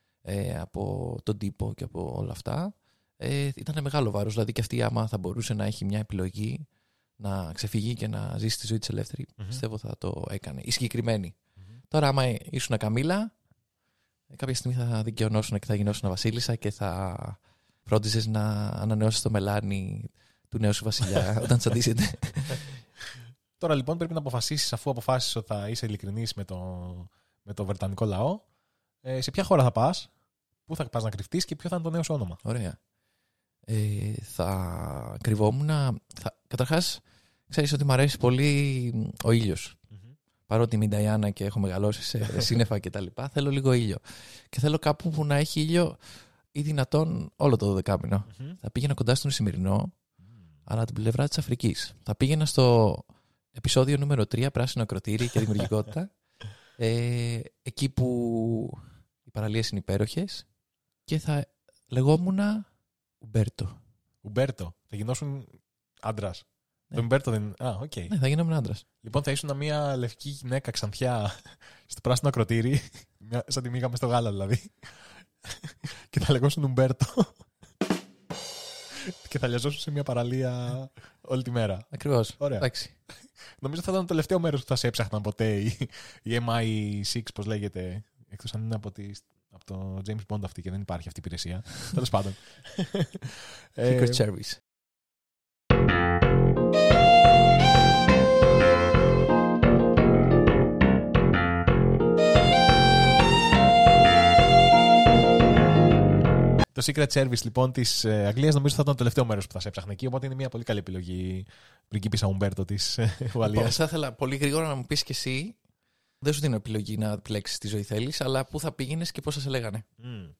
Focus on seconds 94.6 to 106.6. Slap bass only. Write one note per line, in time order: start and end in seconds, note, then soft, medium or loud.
95.70 95.85 F1 medium
95.88 96.16 F2 medium
96.22 96.50 F1 medium
96.90 97.04 F1 medium
97.24 97.66 F1 medium
97.74 97.89 F1 medium
98.08 98.23 C2 medium
98.42 98.57 F1 medium
98.60 98.88 F2 medium
98.94 99.22 F1 medium
99.62 99.76 F1 medium
99.97 100.38 F1 medium
100.47 100.62 F1 medium
100.81 100.96 C2 medium
101.14 101.29 F1 medium
101.33 101.61 F2 medium
101.67 101.95 F1 medium
102.35 102.48 F1 medium
102.68 103.10 F1 medium
103.19 103.33 F1 medium
103.52 103.67 C2 medium
103.86 104.01 F1 medium
104.04 104.32 F2 medium
104.38 104.66 F1 medium
105.06 105.19 F1 medium
105.39 105.53 F1 medium
105.56 105.87 G#1 medium
105.90 106.21 G1 medium
106.24 106.55 F1 medium
106.59 106.64 F1 medium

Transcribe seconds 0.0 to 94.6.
ε, από τον τύπο και από όλα αυτά, ε, ήταν μεγάλο βάρος. Δηλαδή και αυτή, άμα θα μπορούσε να έχει μια επιλογή να ξεφύγει και να ζήσει τη ζωή της ελευθερη πιστεύω θα το έκανε. Η συγκεκριμενη Τώρα, άμα ήσουν Καμίλα, ε, κάποια στιγμή θα δικαιωνώσουν και θα γινώσουν Βασίλισσα και θα φρόντιζε να ανανεώσεις το μελάνι του νέου σου βασιλιά όταν τσαντήσετε. Τώρα λοιπόν πρέπει να αποφασίσεις, αφού αποφάσισες ότι θα είσαι ειλικρινής με το, με το Βρετανικό λαό, ε, σε ποια χώρα θα πας, πού θα πας να κρυφτείς και ποιο θα είναι το νέο σου όνομα. Ωραία. Ε, θα κρυβόμουν. Θα... Καταρχάς, ξέρεις ότι μου αρέσει πολύ ο ήλιος. Παρότι είμαι η Νταϊάννα και έχω μεγαλώσει σε σύννεφα και τα λοιπά, θέλω λίγο ήλιο. Και θέλω κάπου που να έχει ήλιο ει δυνατόν όλο το 12μηνο Θα πήγαινα κοντά στον Ισημερινό, αλλά την πλευρά της Αφρικής. Θα πήγαινα στο επεισόδιο νούμερο 3, Πράσινο Ακροτήρι και Δημιουργικότητα. ε, εκεί που οι παραλίες είναι υπέροχες και θα λεγόμουν Ουμπέρτο. Ουμπέρτο. Θα γινόσουν άντρας. Το Ουμπέρτο δεν είναι. Α, οκ. Ναι, θα γίνομαι άντρας. Λοιπόν, θα ήσουν μια λευκή γυναίκα ξανθιά στο πράσινο ακροτήρι. Μια, σαν τη μήγαμε στο γάλα δηλαδή. Και θα λεγόσουν Ουμπέρτο. και θα λιαζόσουν σε μια παραλία όλη τη μέρα. Ακριβώς. Ωραία. Εντάξει. Νομίζω θα ήταν το τελευταίο μέρος που θα σε έψαχναν ποτέ η, η MI6, πώς λέγεται. Εκτός αν είναι από, τη, από το James Bond αυτή και δεν υπάρχει αυτή η υπηρεσία. Τέλος πάντων. Ε, Secret Service.